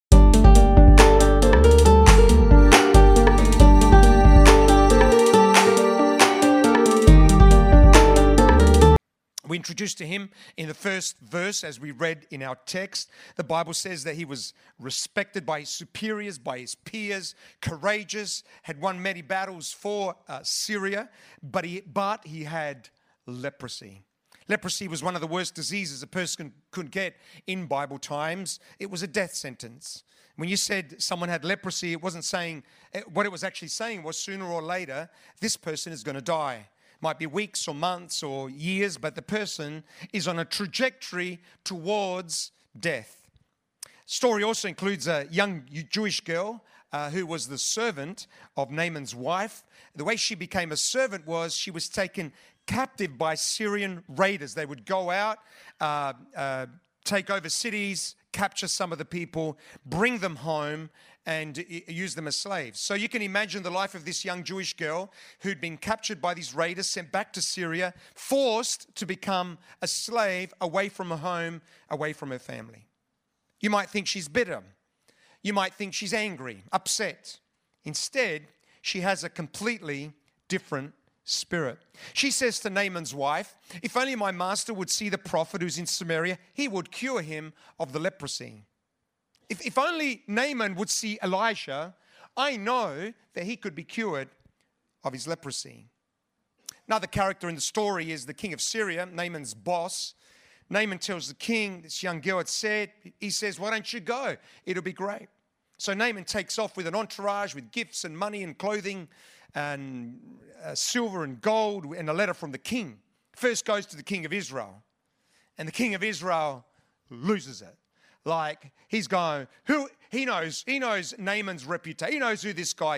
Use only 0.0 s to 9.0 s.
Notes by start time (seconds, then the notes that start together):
0.12 G1 G3 D4 G4 G5 A5 D6, kick, closed hi-hat
0.34 A3, closed hi-hat
0.44 G1 G4, kick
0.55 A#3 D5, closed hi-hat
0.77 G1 D4, kick
0.88 G1, kick
0.99 G4 A4, cross-stick, clap, closed hi-hat
1.20 D4 G4, closed hi-hat
1.42 A#3 A4 C5, closed hi-hat
1.53 D2, cross-stick
1.64 A#4, closed hi-hat
1.71 closed hi-hat
1.78 closed hi-hat
1.85 G3 A4, closed hi-hat
2.07 G1, kick, clap, open hi-hat
2.18 A#4
2.29 D2 A#3 A#4, closed hi-hat
2.40 G1
2.51 G1 D4, kick
2.72 F#4 G4, cross-stick, clap, closed hi-hat
2.94 G1 D4 G4, kick, closed hi-hat
3.16 A#3, closed hi-hat
3.27 cross-stick
3.38 A3 D#4, closed hi-hat
3.45 closed hi-hat
3.52 closed hi-hat
3.60 G1 G3 D4 A5, kick, closed hi-hat
3.81 A3, closed hi-hat
3.92 G1 G4, kick
4.03 A#3 D5, closed hi-hat
4.25 G1 D4, kick
4.36 G1, kick
4.46 G4 A4, cross-stick, clap, closed hi-hat
4.68 D4 G4, closed hi-hat
4.90 A#3 A4 C5, closed hi-hat
5.01 cross-stick
5.12 A#4, closed hi-hat
5.19 closed hi-hat
5.26 closed hi-hat
5.33 G3 A4, closed hi-hat
5.55 clap, open hi-hat
5.67 A#4
5.77 A#3 D5, closed hi-hat
5.99 D4
6.20 F#4 G4, clap, closed hi-hat
6.42 D4 G4 C5, closed hi-hat
6.64 A#3 A4 A#4, closed hi-hat
6.75 cross-stick
6.86 A3 A4, closed hi-hat
6.91 closed hi-hat
6.97 closed hi-hat
7.02 closed hi-hat
7.07 G1 D#3 D#4, kick, closed hi-hat
7.29 G3, closed hi-hat
7.40 G1 G4, kick
7.51 A#3 D5, closed hi-hat
7.72 G1 D4, kick
7.84 G1, kick
7.94 D#4 A4, cross-stick, clap, closed hi-hat
8.16 D4 G4, closed hi-hat
8.38 A#3 A4 C5, closed hi-hat
8.49 D2, cross-stick
8.60 G3 A#4, closed hi-hat
8.67 closed hi-hat
8.74 closed hi-hat
8.81 D#3 A4, closed hi-hat